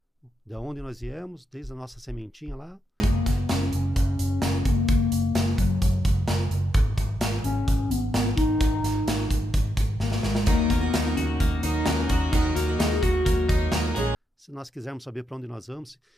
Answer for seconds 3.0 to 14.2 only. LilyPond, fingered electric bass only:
\new Staff \with { instrumentName = "Fingered electric bass" } { \clef bass \time 4/4 \key fis \major \tempo 4 = 129 fis,,8 fis,,8 fis,,8 fis,,8 fis,,8 fis,,8 fis,,8 fis,,8 | fis,,8 fis,,8 fis,,8 fis,,8 fis,,8 fis,,8 fis,,8 fis,,8 | gis,,8 gis,,8 gis,,8 gis,,8 gis,,8 gis,,8 gis,,8 gis,,8 | gis,,8 gis,,8 gis,,8 gis,,8 gis,,8 gis,,8 gis,,8 gis,,8 |
dis,8 dis,8 dis,8 dis,8 dis,8 dis,8 dis,8 dis,8 | dis,8 dis,8 dis,8 dis,8 dis,8 dis,8 dis,8 ais,,8 | }